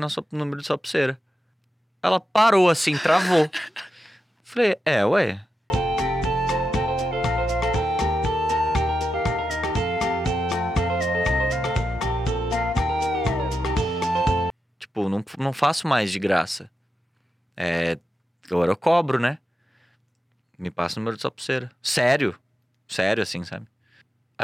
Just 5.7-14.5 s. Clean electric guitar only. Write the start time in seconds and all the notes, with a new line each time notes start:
5.74 A4
6.00 G4
6.25 A4
6.50 C5
6.75 A4
6.88 C5
7.13 A4
7.38 C5
7.63 A4
7.75 A4
8.01 G4
8.26 A4
8.50 A#4
8.76 G4
8.89 A#4
9.14 G4
9.39 A#4
9.64 G4
9.76 A4
10.02 G4
10.26 A4
10.77 A4
10.90 C5
11.15 A4
11.40 C5
11.64 A4
11.77 muted clean electric guitar stroke
12.02 G4
12.28 A4
12.77 muted clean electric guitar stroke
12.89 A#4
13.15 G4
13.40 A#4
13.65 G4
13.77 A4
14.15 C5
14.27 A4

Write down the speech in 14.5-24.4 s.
Tipo, não, não faço mais de graça. É, agora eu cobro, né? Me passa o número da sua pulseira. Sério. Sério, assim, sabe? Aí